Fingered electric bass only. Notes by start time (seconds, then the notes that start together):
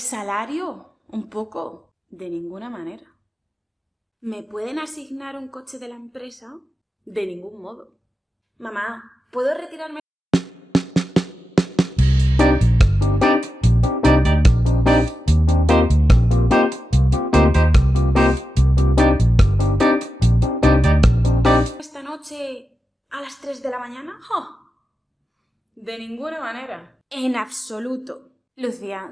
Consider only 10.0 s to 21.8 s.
11.98 C2
12.61 A#1
12.81 G1
13.63 A#1
14.05 C2
14.25 D2
14.45 A#1
15.28 D#2
15.90 D2
16.10 A#1
16.93 C2
17.34 D2
17.55 D#2
17.75 C2
18.57 C2
19.19 A#1
19.39 G1
20.22 A#1
20.63 C2
20.84 D2
21.04 A#1